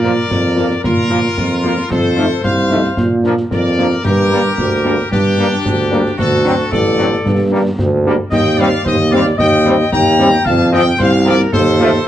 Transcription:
Already playing: A#2 A#4 D5
0.03 F3 A#3 F4, snare
0.31 F2, concert bass drum, snare
0.56 F3 A#3 F4, snare
0.71 snare
0.83 A#2 F4 A#4, concert bass drum, snare
1.10 F3 A#3 F4, snare
1.25 snare
1.38 F2, concert bass drum, snare
1.63 F3 A#3 F4, snare
1.78 snare
1.90 F2 A4 C5, concert bass drum, snare, crash
2.17 F3 A3 D#4, snare
2.44 C2 C5 F5, concert bass drum, snare
2.70 F3 A3 D#4, snare
2.84 snare
2.97 A#2, concert bass drum, snare
3.24 F3 A#3 D4, snare
3.37 snare
3.51 F2 A#4 D5, concert bass drum, snare
3.78 F3 A#3 D4, snare
3.91 snare
4.04 G2 G4 A#4, concert bass drum, snare, crash
4.30 G3 A#3 D4, snare
4.58 D2, concert bass drum, snare
4.84 G3 A#3 D4, snare
4.99 snare
5.11 G2 D4 G4, concert bass drum, snare
5.38 G3 A#3 D4, snare
5.52 snare
5.65 D2, concert bass drum, snare
5.91 G3 A#3 D4, snare
6.06 snare
6.18 D2 F#4 A4, concert bass drum, snare, crash
6.44 F#3 C4 D4, snare
6.71 A1 A4 D5, concert bass drum, snare
6.98 F#3 C4 D4, snare
7.12 snare
7.25 G2, concert bass drum, snare
7.52 G3 A#3 D4
7.78 D2, concert bass drum, snare
8.05 G3 A#3 D4
8.31 D#2 D#5 G5, concert bass drum, snare, crash
8.58 G3 C4 D5 F5, snare
8.84 D#2 C5 D#5, concert bass drum, snare
9.11 G3 C4 D5 F5, snare
9.26 snare
9.37 D#2 D#5 G5, concert bass drum, snare
9.65 G3 C4, snare
9.79 snare
9.92 D#2 G5 A#5, concert bass drum, snare
10.18 G3 C4, snare
10.33 snare
10.45 F2 F5 A5, concert bass drum, snare, crash
10.72 F3 C4 F4 D#5 G5, snare
10.99 C2 C5 F5, concert bass drum, snare
11.25 F3 C4 F4 A#4 D5, snare
11.40 snare
11.52 D#2 A4 C5, concert bass drum, snare
11.79 F3 A3 F4, snare
11.93 snare

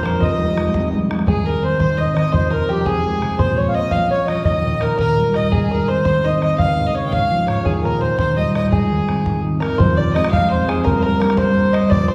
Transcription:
Already playing: A#1 F2 C5
0.02 F3 A#3 D4 A#4 A#5, bodhran
0.20 F1 F2 D#5, bodhran
0.38 F3 G#3 D#4, bodhran
0.55 F3 G#3 D#4, bodhran
0.67 bodhran
0.72 C2, bodhran
0.91 F3 G#3 D#4, bodhran
1.09 F3 G#3 D#4, bodhran
1.19 bodhran
1.26 G#2 G#4 G#5, bodhran
1.37 bodhran
1.43 D#3 A#4
1.62 C4 C5
1.79 D#3 C5 C6, bodhran
1.97 D#4 D#5, bodhran
2.14 D#3 D#5, bodhran
2.32 F2 C5 C6, bodhran
2.43 bodhran
2.50 C3 A#4 A#5
2.68 F3 G4 G5
2.81 A#5
2.85 C3 G#4 G#5, bodhran
3.05 G#3, bodhran
3.22 C3, bodhran
3.30 bodhran
3.38 A#2 C5 C6, bodhran
3.49 bodhran
3.57 F3 C#5
3.68 F5
3.74 A#3 D#5
3.91 F3 F5, bodhran
4.11 C#4 C#5, bodhran
4.26 F3 D#5, bodhran
4.36 bodhran
4.44 D#2 D#5, bodhran
4.55 bodhran
4.63 A#2
4.80 D#3 A#4 A#5, bodhran
4.97 A#2 A#4 A#5, bodhran
5.17 G3, bodhran
5.34 A#2 D#5, bodhran
5.43 bodhran
5.51 G#2 G#4 G#5, bodhran
5.62 bodhran
5.71 D#3 A#4 A#5
5.88 C4 C5 C6
6.04 D#3 C5 C6, bodhran
6.24 D#4 D#5, bodhran
6.41 D#3 D#5, bodhran
6.51 bodhran
6.58 C#2 F5, bodhran
6.69 bodhran
6.78 G#2
6.86 D#5
6.94 C#3 C#5
7.05 G5
7.11 G#2 F5, bodhran
7.30 F3, bodhran
7.47 G#2 C#5, bodhran
7.57 bodhran
7.64 D#2 G#4 G#5, bodhran
7.75 bodhran
7.83 A#2 A#4 A#5
8.00 D#3 C5
8.18 A#2 C5 C6, bodhran
8.36 G3 D#5, bodhran
8.54 A#2 D#5, bodhran
8.64 bodhran
8.71 G#2 G#4 G#5, bodhran
8.90 D#3
9.07 C4, bodhran
9.25 D#3, bodhran
9.44 D#4, bodhran
9.60 D#3 A#4 A#5, bodhran
9.72 bodhran
9.78 F1 F2 C5 C6, bodhran
9.96 D5, bodhran
10.13 F3 G#3 C4 D#5, bodhran
10.24 bodhran
10.31 F3 G#3 C4 F5, bodhran
10.49 C5, bodhran
10.68 G#4 G#5, bodhran
10.78 bodhran
10.84 G1 G2 A#4 A#5, bodhran
10.96 C5
11.02 A#4 A#5, bodhran
11.20 G3 A#3 D4 A#4 A#5, bodhran
11.30 bodhran
11.37 G3 A#3 D4 C5 C6, bodhran
11.57 bodhran
11.73 D#5, bodhran
11.82 bodhran
11.90 F1 F2 D5, bodhran
12.08 C5 C6, bodhran

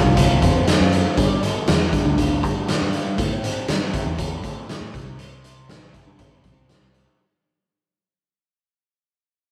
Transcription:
Already playing: F3 A3 C4 F4
0.04 C2
0.17 A3, kick, closed hi-hat
0.42 F2 C4, kick, closed hi-hat
0.67 F4, snare, closed hi-hat
0.80 F#2, snare
0.92 A3, closed hi-hat
1.17 G2 G3, kick, closed hi-hat
1.42 A3, closed hi-hat
1.67 E2 G3, snare, closed hi-hat
1.93 D4, kick, closed hi-hat
2.05 D2
2.18 G3, kick, closed hi-hat
2.43 G2 A3, kick, closed hi-hat
2.68 D4, snare, closed hi-hat
2.81 G2
2.93 G3, closed hi-hat
3.18 A2, kick, closed hi-hat
3.43 C4, closed hi-hat
3.68 G2 A3, snare, closed hi-hat
3.94 E4, kick, closed hi-hat
4.06 E2
4.18 A3, kick, closed hi-hat
4.44 A2 C4, kick, closed hi-hat
4.69 E4, snare, closed hi-hat
4.81 A2
4.94 C2 C3, kick, closed hi-hat
5.19 C3, closed hi-hat
5.43 C4, closed hi-hat
5.68 A1 G3, snare, closed hi-hat
5.93 E4, kick, closed hi-hat
6.07 G2
6.19 G3, kick, closed hi-hat
6.43 C2 C4, kick, closed hi-hat
6.69 E4, snare, closed hi-hat
6.81 C2
6.94 G3, closed hi-hat

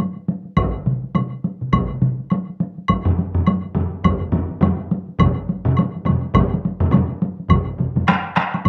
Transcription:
0.16 taiko high
0.28 taiko high
0.45 taiko high
0.57 taiko, taiko high, high woodblock
0.75 taiko high
0.86 taiko mid, taiko high
1.04 taiko high
1.15 taiko mid, taiko high, high woodblock
1.33 taiko high
1.44 taiko high
1.61 taiko mid, taiko high
1.73 taiko, taiko mid, taiko high, high woodblock
1.90 taiko mid
2.02 taiko mid, taiko high
2.20 taiko high
2.30 taiko high, high woodblock
2.49 taiko high
2.60 taiko high
2.78 taiko high
2.88 taiko, taiko high, high woodblock
3.05 taiko low-mid, taiko high
3.19 taiko high
3.35 taiko low-mid, taiko high
3.47 taiko high, high woodblock
3.65 taiko high
3.75 taiko low-mid, taiko high
3.94 taiko high
4.04 taiko, taiko low-mid, taiko high, high woodblock
4.21 taiko low-mid
4.32 taiko low-mid, taiko high
4.51 taiko high
4.61 taiko low-mid, taiko high, high woodblock
4.80 taiko high
4.91 taiko high
5.09 taiko high
5.19 taiko, taiko low-mid, taiko mid, taiko high, high woodblock
5.37 taiko high
5.49 taiko high
5.65 taiko low-mid, taiko mid, taiko high
5.77 taiko high, high woodblock
5.96 taiko high
6.05 taiko low-mid, taiko mid, taiko high, high woodblock
6.25 taiko high
6.34 taiko, taiko low-mid, taiko mid, taiko high, high woodblock
6.54 taiko high
6.65 taiko high
6.80 taiko low-mid, taiko mid, taiko high
6.91 taiko low-mid, taiko mid, taiko high, high woodblock
7.11 taiko high
7.22 taiko high
7.40 taiko high
7.50 taiko, taiko low-mid, taiko mid, taiko high, high woodblock
7.79 taiko low-mid, taiko mid, taiko high
7.96 taiko low-mid, taiko mid, taiko high
8.07 taiko rim, taiko high, high woodblock
8.35 taiko rim, taiko high, high woodblock
8.54 taiko high, high woodblock
8.65 taiko low-mid, taiko mid, taiko high, high woodblock

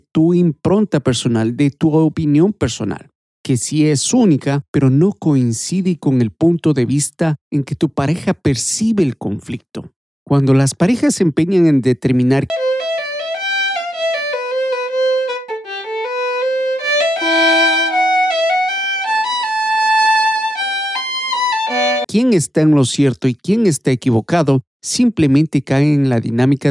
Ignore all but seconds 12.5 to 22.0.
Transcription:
Already playing: E5
12.59 C5
12.80 E5
12.98 D5
13.19 E5
13.37 G5
13.76 F5
13.95 E5
14.14 D5
14.33 B4
14.51 C5
14.72 B4
14.90 C5
15.28 B4
15.49 A4
15.66 G4
15.87 A4
16.05 B4
16.42 C5
16.81 D5
17.00 E5
17.19 E4 G5
17.93 F#5
18.30 E5
18.50 F#5
18.69 G5
19.06 A5
19.27 B5
19.44 A5
20.57 G5
20.95 C6
21.33 B5
21.52 A5
21.69 B3 D5

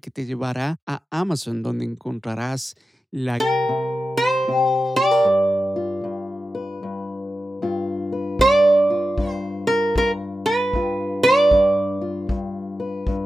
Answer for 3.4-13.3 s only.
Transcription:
Already playing: C3 G3
3.40 G4 A#4
3.69 C3
4.17 C5
4.48 C3 G4
4.96 G4 D5
5.11 A#4
5.25 G2
5.76 F4
6.04 G2
6.55 B4
6.83 G2
7.62 G2 F4
8.12 B4
8.39 G2 D5, kick
8.90 F4
9.18 G2, kick
9.30 C5
9.67 F4 A#4
9.96 G2 A#4, kick
10.46 B4
10.73 G2 F4, kick
11.23 B4 D5
11.51 G2, kick
12.01 F4
12.29 G2, kick
12.80 B4
13.07 G2, kick

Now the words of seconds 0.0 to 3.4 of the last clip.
que te llevará a Amazon, donde encontrarás la